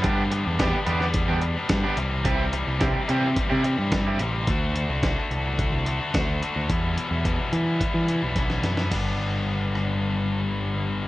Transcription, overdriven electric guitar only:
X:1
M:4/4
L:1/16
Q:1/4=108
K:G
V:1 name="Overdriven electric guitar"
[G,B,DG] z3 [G,B,DG] z [G,B,DG] z2 [G,B,DG] z3 [G,B,DG] z2 | [G,CEG] z3 [G,CEG] z [G,CEG] z2 [G,CEG] z3 [G,CEG] z2 | z16 | z16 |
z16 |]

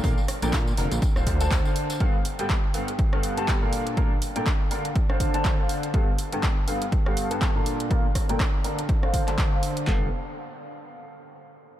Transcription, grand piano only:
X:1
M:4/4
L:1/16
Q:"Swing 16ths" 1/4=122
K:Ddor
V:1 name="Grand piano"
[_B,,DA_Bf] z2 [B,,DABg] z2 [D,DABf] z2 [D,DAcf]2 [D,DAca]2 [D,DAcf]3 | [G,,B,GAf] z2 [G,,B,GAg] z2 [G,,B,GAf] z2 [G,,B,GAf]2 [G,,B,GAa]2 [_B,,DA_Bf]3 | [_B,,DA_Bf] z2 [B,,DABg] z2 [D,DABf] z2 [D,DAcf]2 [D,DAca]2 [D,DAcf]3 | [G,,B,GAf] z2 [G,,B,GAg] z2 [G,,B,GAf] z2 [G,,B,GAf]2 [G,,B,GAa]2 [_B,,DA_Bf]3 |
[_B,,DA_Bf] z2 [B,,DABg] z2 [D,DABf] z2 [D,DAcf]2 [D,DAca]2 [D,DAcf]3 | [B,GAf]2 z12 z2 |]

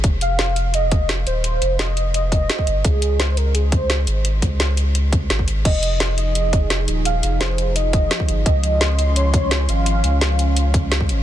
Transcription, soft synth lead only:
X:1
M:4/4
L:1/8
Q:1/4=171
K:Fm
V:1 name="Soft synth lead"
z f3 e2 z c- | c2 e2 e4 | A2 c B A c3- | c z6 z |
e3 e4 z | f2 c2 e4 | e4 d3 f- | f4- f z3 |]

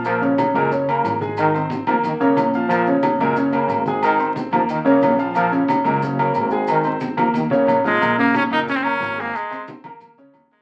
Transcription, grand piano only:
X:1
M:4/4
L:1/8
Q:1/4=180
K:Bbm
V:1 name="Grand piano"
[B,,B,B] [D,Dd]2 [B,,B,B] [D,Dd] [B,Bb]2 [A,Aa]- | [A,Aa] [Ccc']2 [B,Bb]2 [D,Dd]2 [F,Ff] | [B,,B,B] [D,Dd]2 [B,,B,B] [D,Dd] [B,Bb]2 [A,Aa]- | [A,Aa] [Ccc']2 [B,Bb]2 [D,Dd]2 [F,Ff] |
[B,,B,B] [D,Dd]2 [B,,B,B] [D,Dd] [B,Bb]2 [A,Aa]- | [A,Aa] [Ccc']2 [B,Bb]2 [D,Dd]2 [F,Ff] | [B,,B,B] [D,Dd]2 [B,,B,B] [D,Dd] [B,Bb]2 [A,Aa]- | [A,Aa] [Ccc']2 [B,Bb]2 [D,Dd]2 [B,Bb] |]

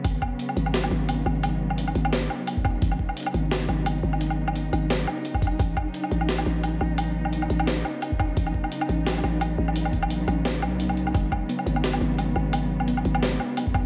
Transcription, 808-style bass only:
X:1
M:4/4
L:1/8
Q:"Swing 16ths" 1/4=173
K:G#phr
V:1 name="808-style bass" clef=bass
G,,, z2 G,,,2 G,,,2 G,,,- | G,,,3 G,,,2 z3 | G,,, z2 G,,,2 G,,,2 G,,,- | G,,,3 G,,,2 z3 |
A,,, z2 A,,,2 A,,,2 A,,,- | A,,,3 A,,,2 z3 | A,,, z2 A,,,2 A,,,2 A,,,- | A,,,3 A,,,2 B,,,3 |
G,,, z2 G,,,2 G,,,2 G,,,- | G,,,3 G,,,2 z3 |]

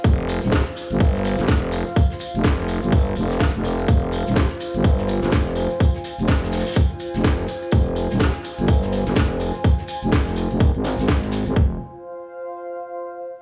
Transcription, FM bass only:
X:1
M:4/4
L:1/16
Q:"Swing 16ths" 1/4=125
K:Fm
V:1 name="FM bass" clef=bass
F,,,3 E,,,2 z2 G,,,4 G,,, F,,,3 z | z3 F,,,4 G,,,3 F,,,3 F,,,3 | F,,,3 E,,,2 z2 G,,,4 G,,, F,,,3 z | z3 F,,,4 z4 F,,,3 z2 |
F,,,3 E,,,2 z2 G,,,4 G,,, F,,,3 z | z3 F,,,4 F,,,2 A,,,2 A,,,4 A,,, | F,,,2 z12 z2 |]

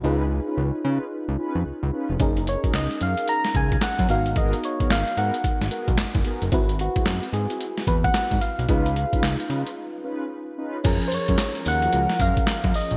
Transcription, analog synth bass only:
X:1
M:4/4
L:1/16
Q:"Swing 16ths" 1/4=111
K:F#
V:1 name="Analog synth bass" clef=bass
C,,3 z C,, z C, z2 C,, z E,, C,, C,, z E,,, | F,,,3 z C,, z F,, z3 C,,2 z F,, G,,,2- | G,,,2 z2 G,,, z G,, z2 G,,, z B,,, F,,, F,,, z F,,, | G,,,3 z F,, z G,, z3 =E,,2 z G,, z B,,, |
C,,3 z C,, z C, z8 z | F,,, z F,, F,, z2 D,,2 C,, z F,, z2 F,, z A,,, |]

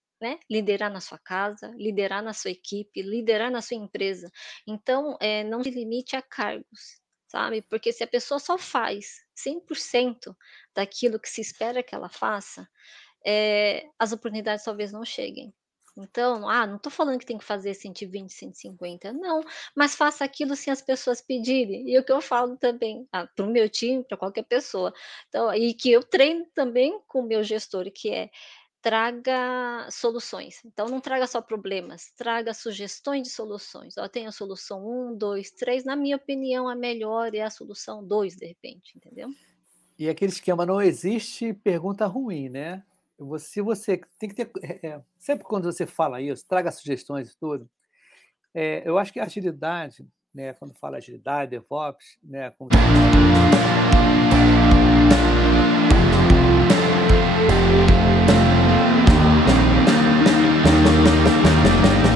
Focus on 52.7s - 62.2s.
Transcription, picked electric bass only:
X:1
M:4/4
L:1/16
Q:1/4=76
K:Bb
V:1 name="Picked electric bass" clef=bass
B,,,2 F,,2 z4 B,,,8 | F,,,2 C,,2 z4 F,,,8 | E,,2 B,,,2 z4 E,,4 E,, F,,, G,,, A,,, |]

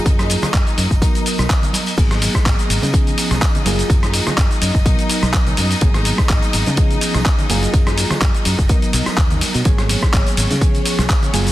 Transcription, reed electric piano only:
X:1
M:4/4
L:1/8
Q:"Swing 16ths" 1/4=125
K:F#
V:1 name="Reed electric piano"
[F,A,EG]4 [F,B,DA]4 | [F,A,B,G]4 [E,B,CG]3 [F,A,EG]- | [F,A,EG]4 [F,B,DA]4 | [F,A,B,G]4 [E,B,CG]3 [F,A,EG]- |
[F,A,EG]4 [F,B,DA]4 | [F,A,B,G]4 [E,B,CG]3 [F,A,EG] |]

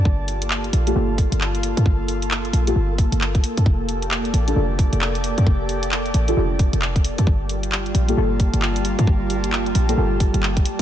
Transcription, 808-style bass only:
X:1
M:4/4
L:1/16
Q:"Swing 16ths" 1/4=133
K:Gm
V:1 name="808-style bass" clef=bass
G,,,6 B,,,2 G,,,3 G,,,4 G,, | G,,,6 B,,,2 G,,,3 G,,,3 z F,, | F,,,6 A,,,2 F,,,3 F,,,4 F,, | F,,,6 A,,,2 F,,,3 F,,,4 F,, |
G,,,6 B,,,2 G,,,3 G,,,4 G,, | G,,,6 B,,,2 G,,,3 G,,,3 z2 |]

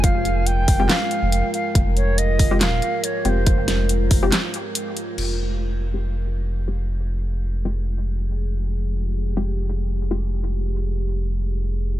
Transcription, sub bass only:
X:1
M:4/4
L:1/16
Q:"Swing 16ths" 1/4=140
K:Fm
V:1 name="Sub bass" clef=bass
F,,,6 F,,,2 z3 F,,,2 z3 | F,,,6 F,,,2 E,,,2 z4 F,,,2- | F,,,6 F,,,2 z8 | F,,,16- |
F,,,16- | F,,,16- | F,,,16 |]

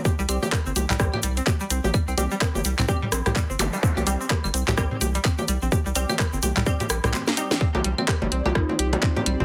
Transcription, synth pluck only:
X:1
M:4/4
L:1/16
Q:"Swing 16ths" 1/4=127
K:Cm
V:1 name="Synth pluck"
G G, C G G, C G G, C G G, C G G, C G | G, C G G, C G G, C G G, C G G, C G G, | C G G, C G G, C G G, C G G, C G G, C | G G, C G G, C G G, C G G C C B, E C |
C G G, C G G, C G G, C G G, C G G, C |]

